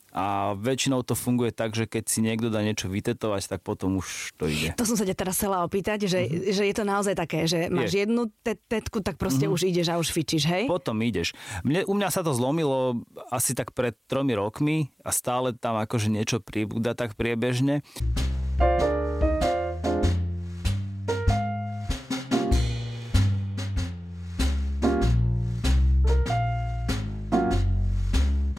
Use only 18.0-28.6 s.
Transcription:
18.00 18.14 A#1 medium
18.16 18.76 C2 medium
18.16 kick soft
18.16 snare medium
18.16 hi-hat pedal medium
18.59 18.79 F4 medium
18.59 18.79 C5 medium
18.59 18.79 D5 medium
18.59 18.78 F5 medium
18.59 kick soft
18.78 19.39 D2 medium
18.78 19.22 D4 medium
18.78 19.22 G#4 medium
18.78 19.22 A#4 medium
18.78 19.21 D5 medium
18.78 brush sweep soft
18.78 kick soft
18.78 snare soft
19.21 19.40 D#4 medium
19.21 19.40 D#5 medium
19.21 kick soft
19.40 20.01 E2 medium
19.40 19.68 F4 medium
19.40 19.68 C5 medium
19.40 19.68 D5 medium
19.40 19.67 F5 medium
19.40 kick soft
19.40 snare medium
19.40 hi-hat pedal soft
19.83 20.01 G#3 medium
19.83 20.01 C4 medium
19.83 20.02 D4 medium
19.83 20.02 F4 medium
19.83 snare soft
20.02 20.63 F2 medium
20.02 brush sweep soft
20.02 kick soft
20.02 snare soft
20.65 21.25 G2 medium
20.65 kick soft
20.65 snare medium
20.65 hi-hat pedal medium
21.08 21.27 A#4 medium
21.08 snare soft
21.27 21.87 G#2 medium
21.27 21.87 F5 medium
21.27 brush sweep soft
21.27 kick soft
21.27 snare soft
21.89 22.50 C3 medium
21.89 snare soft
21.89 hi-hat pedal soft
22.10 snare medium
22.31 22.50 G3 medium
22.31 22.50 A#3 medium
22.31 22.50 C#4 medium
22.31 22.51 F4 medium
22.31 snare medium
22.51 23.12 A#2 medium
22.51 brush sweep soft
22.51 kick medium
22.51 snare soft
22.51 crash medium
23.14 23.74 G2 medium
23.14 kick soft
23.14 snare medium
23.14 hi-hat pedal medium
23.57 snare soft
23.76 24.37 F2 medium
23.76 brush sweep soft
23.76 kick soft
23.76 snare soft
24.39 24.99 C#2 medium
24.39 kick soft
24.39 snare medium
24.39 hi-hat pedal medium
24.82 25.00 G3 medium
24.82 25.00 A#3 medium
24.82 25.00 C#4 medium
24.82 25.00 F4 medium
24.82 snare soft
25.01 25.62 A#1 medium
25.01 brush sweep soft
25.01 kick soft
25.01 snare soft
25.64 26.24 C2 medium
25.64 kick soft
25.64 snare medium
25.64 hi-hat pedal medium
26.04 26.07 A4 soft
26.04 snare soft
26.09 26.27 A#4 medium
26.26 26.86 A#1 medium
26.26 brush sweep soft
26.26 kick soft
26.26 snare soft
26.30 26.86 F5 medium
26.88 27.49 G#1 medium
26.88 kick soft
26.88 snare medium
26.88 hi-hat pedal medium
27.32 27.49 F#3 medium
27.32 27.49 A#3 medium
27.32 27.50 C#4 medium
27.32 27.50 F4 medium
27.32 snare soft
27.50 28.11 F#1 medium
27.50 brush sweep soft
27.50 kick soft
27.50 snare soft
28.13 28.53 C#2 medium
28.13 kick soft
28.13 snare medium
28.13 hi-hat pedal medium

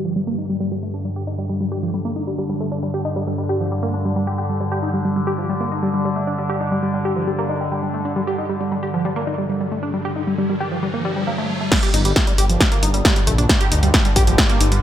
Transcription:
0.00 11.71 G2 medium
0.00 11.70 D3 medium
0.00 downlifter medium
0.05 0.15 F3 medium
0.16 0.20 G3 medium
0.27 0.38 A#3 loud
0.38 0.45 D#4 medium
0.49 0.57 G3 medium
0.60 0.70 G3 medium
0.72 0.76 G3 medium
0.83 0.90 A3 medium
0.94 1.01 D4 medium
1.05 1.09 G3 medium
1.16 1.23 G4 loud
1.27 1.34 D#4 medium
1.38 1.45 G3 medium
1.49 1.59 G3 medium
1.61 1.65 G3 medium
1.72 1.79 G4 loud
1.83 1.93 F3 medium
1.94 1.98 G3 loud
2.05 2.16 A#3 loud
2.16 2.23 D#4 medium
2.27 2.34 G3 medium
2.38 2.48 G3 medium
2.49 2.54 G3 medium
2.60 2.68 A3 medium
2.72 2.79 D4 medium
2.83 2.87 G3 medium
2.94 3.01 G4 loud
3.05 3.12 D#4 medium
3.16 3.23 G3 medium
3.27 3.37 G3 medium
3.38 3.43 G3 medium
3.49 3.57 G4 loud
3.60 3.71 F3 medium
3.72 3.76 G3 medium
3.83 3.93 A#3 loud
3.94 4.04 D4 medium
4.05 4.12 G3 medium
4.16 4.27 G3 medium
4.27 4.34 G4 loud
4.38 4.43 G4 medium
4.49 4.59 G3 medium
4.60 4.65 G3 medium
4.72 4.79 G4 loud
4.83 4.90 D#4 medium
4.94 5.01 G3 medium
5.05 5.15 G3 medium
5.16 5.20 G3 medium
5.27 5.34 G4 loud
5.38 5.49 F3 medium
5.49 5.54 G3 medium
5.61 5.71 A#3 loud
5.72 5.79 D#4 medium
5.83 5.90 G3 medium
5.94 6.04 G3 medium
6.05 6.09 G3 medium
6.16 6.23 A3 medium
6.27 6.34 D4 medium
6.38 6.43 G3 medium
6.49 6.57 G4 loud
6.61 6.68 D#4 medium
6.72 6.79 G3 medium
6.83 6.93 G3 medium
6.94 6.98 G3 medium
7.05 7.12 G4 loud
7.16 7.27 F3 medium
7.27 7.32 G3 medium
7.38 7.49 A#3 loud
7.49 7.57 D#4 medium
7.61 7.68 G3 medium
7.72 7.82 G3 medium
7.83 7.87 G3 medium
7.94 8.01 A3 medium
8.05 8.12 D4 medium
8.16 8.20 G3 medium
8.16 riser medium
8.27 8.34 G4 loud
8.38 8.46 D#4 medium
8.49 8.57 G3 medium
8.61 8.71 G3 medium
8.72 8.76 G3 medium
8.83 8.90 G4 loud
8.94 9.04 F3 medium
9.05 9.09 G3 loud
9.16 9.27 A#3 loud
9.27 9.34 D#4 medium
9.38 9.46 G3 medium
9.49 9.59 G3 medium
9.61 9.65 G3 medium
9.72 9.79 A3 medium
9.83 9.90 D4 medium
9.94 9.98 G3 medium
10.05 10.12 G4 loud
10.16 10.23 D#4 medium
10.27 10.34 G3 medium
10.38 10.48 G3 medium
10.49 10.54 G3 medium
10.61 10.68 G4 loud
10.72 10.82 F3 medium
10.83 10.87 G3 medium
10.94 11.04 A#3 loud
11.05 11.12 G3 loud
11.16 11.23 G3 medium
11.27 11.31 A#3 medium
11.38 11.48 A3 loud
11.49 11.54 A3 medium
11.61 11.68 A3 medium
11.72 14.82 G2 medium
11.72 14.82 D3 medium
11.72 11.76 G3 medium
11.72 kick loud
11.72 snare loud
11.72 closed hi-hat medium
11.72 crash loud
11.83 11.90 G4 loud
11.83 closed hi-hat medium
11.94 12.13 G1 loud
11.94 12.01 D#4 medium
11.94 open hi-hat loud
12.05 12.12 G3 medium
12.05 closed hi-hat medium
12.16 12.26 G3 medium
12.16 kick loud
12.16 snare loud
12.16 closed hi-hat medium
12.27 12.32 G3 medium
12.27 closed hi-hat medium
12.38 12.57 G1 loud
12.38 12.46 G4 loud
12.38 open hi-hat loud
12.50 12.60 F3 medium
12.50 closed hi-hat medium
12.61 12.65 G3 medium
12.61 kick loud
12.61 snare loud
12.61 closed hi-hat medium
12.72 12.82 A#3 loud
12.72 closed hi-hat medium
12.83 13.02 G1 loud
12.83 12.90 D#4 medium
12.83 open hi-hat loud
12.94 13.01 G3 medium
12.94 closed hi-hat medium
13.05 13.15 G3 medium
13.05 kick loud
13.05 snare loud
13.05 closed hi-hat medium
13.16 13.20 G3 medium
13.16 closed hi-hat medium
13.27 13.46 A#1 loud
13.27 13.34 A3 medium
13.27 open hi-hat loud
13.38 13.45 D4 medium
13.38 closed hi-hat medium
13.49 13.54 G3 medium
13.49 kick loud
13.49 snare loud
13.49 closed hi-hat medium
13.61 13.68 G4 loud
13.61 closed hi-hat medium
13.72 13.90 D2 loud
13.72 13.79 D#4 medium
13.72 open hi-hat loud
13.83 13.90 G3 medium
13.83 closed hi-hat medium
13.94 14.04 G3 medium
13.94 kick loud
13.94 snare loud
13.94 closed hi-hat medium
14.05 14.09 G3 medium
14.05 closed hi-hat medium
14.16 14.35 A#1 medium
14.16 14.23 G4 loud
14.16 kick medium
14.16 open hi-hat loud
14.27 14.38 F3 medium
14.27 closed hi-hat medium
14.38 14.43 G3 loud
14.38 kick loud
14.38 snare loud
14.38 closed hi-hat medium
14.49 14.60 A#3 loud
14.49 closed hi-hat medium
14.61 14.79 G1 loud
14.61 14.68 D#4 medium
14.61 open hi-hat loud
14.72 14.79 G3 medium
14.72 closed hi-hat medium

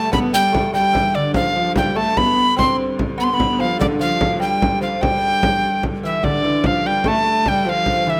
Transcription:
0.00 1.35 G2 medium
0.00 1.34 D3 medium
0.00 0.11 A3 medium
0.00 0.12 A3 medium
0.00 0.12 A5 medium
0.12 0.33 B3 medium
0.12 0.35 B3 medium
0.12 0.19 B5 medium
0.12 frame drum medium
0.33 0.54 G3 medium
0.33 0.74 G3 medium
0.33 0.72 G5 loud
0.33 frame drum soft
0.52 0.74 A3 medium
0.52 frame drum medium
0.74 0.95 G3 medium
0.74 1.16 G3 medium
0.74 1.16 G5 medium
0.93 1.15 E3 medium
0.93 frame drum medium
1.15 1.35 D3 medium
1.15 1.36 D3 medium
1.15 1.34 D5 medium
1.34 6.25 G2 medium
1.34 6.25 D3 medium
1.34 1.54 F3 medium
1.34 1.55 F3 medium
1.34 1.73 F5 medium
1.34 frame drum medium
1.56 1.76 F3 medium
1.56 1.80 F3 medium
1.76 1.97 G3 medium
1.76 1.98 G5 medium
1.76 frame drum medium
1.96 2.17 A3 medium
1.96 2.16 A3 medium
1.96 2.19 A5 medium
2.17 2.56 B3 medium
2.17 2.55 B3 medium
2.17 2.57 B5 medium
2.17 frame drum medium
2.38 frame drum soft
2.56 2.76 C4 medium
2.56 2.77 C4 medium
2.56 2.77 C6 medium
2.56 frame drum medium
2.99 frame drum medium
3.18 3.31 B3 medium
3.18 3.32 B3 medium
3.18 3.25 B5 medium
3.24 3.36 C6 medium
3.33 3.58 B3 medium
3.33 3.43 B3 medium
3.33 3.62 B5 medium
3.40 3.49 C4 medium
3.40 frame drum medium
3.47 3.63 B3 medium
3.59 3.80 F3 medium
3.59 3.81 F3 medium
3.59 3.79 F5 medium
3.59 frame drum soft
3.79 4.00 D3 medium
3.79 3.86 D5 medium
3.79 frame drum medium
3.99 4.38 F3 medium
3.99 4.43 F3 medium
3.99 4.39 F5 medium
4.21 frame drum medium
4.40 4.80 G3 medium
4.40 5.02 G3 medium
4.40 4.79 G5 medium
4.62 frame drum medium
4.81 5.01 F3 medium
4.81 5.03 F5 medium
4.81 frame drum soft
5.01 5.79 G3 medium
5.01 5.80 G3 medium
5.01 5.83 G5 medium
5.01 frame drum medium
5.23 frame drum soft
5.43 frame drum medium
5.63 frame drum soft
5.83 frame drum medium
6.03 6.22 E3 medium
6.03 6.23 E3 medium
6.03 6.26 E5 medium
6.23 8.19 G2 medium
6.23 6.44 D3 medium
6.23 6.67 D3 medium
6.23 8.19 D3 medium
6.23 6.68 D5 medium
6.23 frame drum medium
6.45 6.66 E3 medium
6.64 6.86 F3 medium
6.64 6.87 F3 medium
6.64 6.88 F5 medium
6.64 frame drum medium
6.86 7.05 G3 medium
6.86 7.07 G3 medium
6.86 7.09 G5 medium
7.04 7.25 A3 medium
7.04 7.48 A3 medium
7.04 7.50 A5 medium
7.04 frame drum medium
7.26 7.48 A3 medium
7.46 7.67 G3 medium
7.46 7.66 G3 medium
7.46 7.71 G5 medium
7.46 frame drum medium
7.66 8.08 F3 medium
7.66 8.09 F3 medium
7.66 8.11 F5 medium
7.86 frame drum medium
8.07 8.19 E3 medium
8.07 8.19 E5 medium

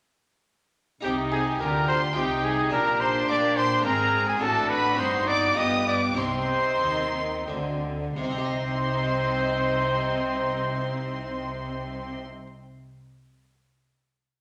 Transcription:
1.01 1.56 C2 medium
1.01 1.56 C3 medium
1.01 2.67 D#4 medium
1.01 1.56 D#4 medium
1.01 2.68 G4 medium
1.01 1.16 G4 medium
1.01 2.12 G4 medium
1.01 1.11 G5 medium
1.31 1.45 G#4 medium
1.31 1.59 G#5 medium
1.59 2.15 D2 medium
1.59 2.15 D3 medium
1.59 2.13 D3 medium
1.59 2.16 F4 medium
1.59 1.88 A#4 medium
1.59 1.88 A#5 medium
1.88 2.01 C5 medium
1.88 2.16 C6 loud
2.16 2.71 C2 medium
2.16 2.68 C3 medium
2.16 2.72 C3 medium
2.16 2.73 D#4 medium
2.16 2.71 G4 medium
2.16 2.46 G4 medium
2.16 2.45 G5 loud
2.44 2.72 G#4 medium
2.44 2.73 G#5 medium
2.70 3.29 A#1 medium
2.70 3.25 A#2 medium
2.70 3.29 A#2 medium
2.70 3.80 D4 medium
2.70 3.83 D4 medium
2.70 3.81 G4 medium
2.70 3.83 G4 medium
2.70 3.02 A#4 loud
2.70 3.00 A#5 loud
3.01 3.29 C5 loud
3.01 3.29 C6 loud
3.28 3.84 A#2 medium
3.28 3.81 A#3 medium
3.28 3.84 A#3 medium
3.28 3.58 D5 loud
3.28 3.37 D6 loud
3.57 3.84 C5 loud
3.57 3.84 C6 loud
3.81 4.37 G#3 medium
3.81 4.35 C4 medium
3.81 4.39 D#4 medium
3.81 4.26 A#5 loud
3.85 4.40 G#1 medium
3.85 4.37 G#2 medium
3.85 4.40 G#2 medium
3.85 4.41 C4 medium
3.85 4.40 G#4 medium
3.85 4.29 A#4 loud
4.27 4.43 G#4 medium
4.27 4.33 G#5 medium
4.36 4.92 C4 medium
4.36 4.95 D4 medium
4.36 4.96 F#4 medium
4.41 4.97 A1 medium
4.41 4.94 A2 medium
4.41 4.97 A2 loud
4.41 4.97 D4 medium
4.41 5.57 F#4 medium
4.41 4.71 A4 loud
4.41 4.69 A5 loud
4.70 4.98 B4 loud
4.70 4.98 B5 loud
4.94 5.53 C4 medium
4.94 5.54 D#4 medium
4.94 5.54 G4 medium
4.98 5.56 G1 medium
4.98 5.53 G2 medium
4.98 5.56 G2 medium
4.98 5.57 D#4 medium
4.98 5.29 C5 loud
4.98 5.28 C6 loud
5.28 5.59 D5 loud
5.28 5.57 D6 loud
5.52 6.14 B3 medium
5.52 6.15 F4 medium
5.52 6.15 G4 medium
5.57 6.17 G1 medium
5.57 6.14 G2 medium
5.57 6.17 G2 medium
5.57 6.18 B3 medium
5.57 6.17 G4 medium
5.57 5.87 D#5 loud
5.57 5.87 D#6 loud
5.87 6.01 D5 medium
5.87 6.19 D6 loud
6.13 8.10 C4 medium
6.13 8.10 D#4 medium
6.13 8.11 G4 medium
6.18 6.82 C2 medium
6.18 6.78 C3 medium
6.18 6.82 C3 medium
6.18 7.88 C4 medium
6.18 7.92 D#4 medium
6.18 7.79 C5 medium
6.18 7.82 C6 loud
6.82 7.46 D#2 medium
6.82 7.46 D#3 medium
6.82 7.44 D#3 medium
7.48 8.15 D2 medium
7.48 8.15 D3 medium
7.48 8.12 D3 medium
8.16 12.18 C2 medium
8.16 12.18 C3 medium
8.16 12.19 C3 medium
8.16 12.18 C4 medium
8.16 12.19 D#4 medium
8.16 12.18 C5 medium
8.16 12.19 C6 medium
8.23 12.26 C4 medium
8.31 12.33 D#4 medium
8.38 12.40 G4 medium
8.45 12.47 D#5 medium

